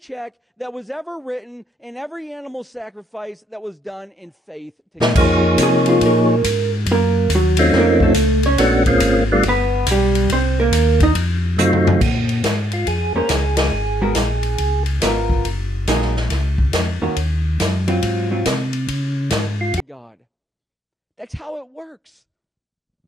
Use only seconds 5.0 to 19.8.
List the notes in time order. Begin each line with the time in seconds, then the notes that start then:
Already playing: A#2
5.01 snare
5.15 F2 F3 A#3 D#4 G#4 C#5, kick, crash
5.58 C3, kick, hi-hat pedal, ride
5.63 G#4
5.86 F4, ride
6.01 A#2, kick, ride
6.06 A#4
6.44 G#2, kick, hi-hat pedal, ride
6.86 F#2, kick, ride
6.92 A#3 A#4
7.30 D#2, kick, hi-hat pedal, ride
7.35 F#3 F#4
7.57 A3 C4 C#4 D#4 F4, ride
7.72 F2, kick, snare
7.77 A#3 A#4
8.00 A3 A4, kick
8.14 C#2, kick, hi-hat pedal, ride
8.43 C#4 C#5, ride
8.58 A#1 A3 B3 C#4 D4 F#4, kick, snare, ride
8.86 G#3 A#3 C4 C#4 F4, kick, ride
9.00 G#1, kick, hi-hat pedal, ride
9.32 G3 A3 B3 D4 F4
9.43 G1, kick, ride
9.48 B3 B4
9.87 B1, kick, hi-hat pedal, ride
9.91 G3 G4
10.15 ride
10.29 C2 C4 C5, kick, ride
10.60 A#3 A#4
10.72 D#2, kick, hi-hat pedal, ride
11.00 D#4 D#5, kick, ride
11.15 F2, kick, ride
11.57 F#2 F#3 A3 C4 D#4 F4, hi-hat pedal, mid tom
11.73 mid tom
11.87 floor tom
12.01 A#2, kick, crash
12.29 ride
12.43 G#2, kick, snare, hi-hat pedal, ride
12.72 F4, ride
12.87 F2 G#4, kick, ride
13.15 F2 A#3 C#4 G#4 A#4 C5
13.29 C#2 G#4, kick, snare, hi-hat pedal, ride
13.57 G#4, snare, ride
13.72 G#1
14.02 G#3 B3 F#4 A#4
14.15 A#1, kick, snare, hi-hat pedal, ride
14.43 ride
14.58 C#2, kick, ride
14.86 ride
15.01 G#1 B3 F4 A#4, kick, snare, hi-hat pedal, ride
15.30 kick
15.44 F#1, kick, ride
15.87 A#1 F#3 A#3 D#4 G#4, kick, snare, hi-hat pedal, ride
16.02 snare
16.16 snare
16.30 C#2, kick, snare, ride
16.58 kick
16.73 F2, kick, snare, hi-hat pedal, ride
17.02 F2 D#3 A#3 C#4 F#4
17.16 D#2, kick, ride
17.60 F#2, kick, snare, hi-hat pedal, ride
17.88 F#3 C4 F4, ride
18.03 G#2, kick, ride
18.31 F#3 C4 F4
18.46 C3, kick, snare, hi-hat pedal, ride
18.73 ride
18.88 C#3, kick, ride
19.30 G#2, kick, snare, hi-hat pedal, ride
19.61 F4
19.74 F2, kick, ride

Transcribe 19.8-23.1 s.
God. That's how it works.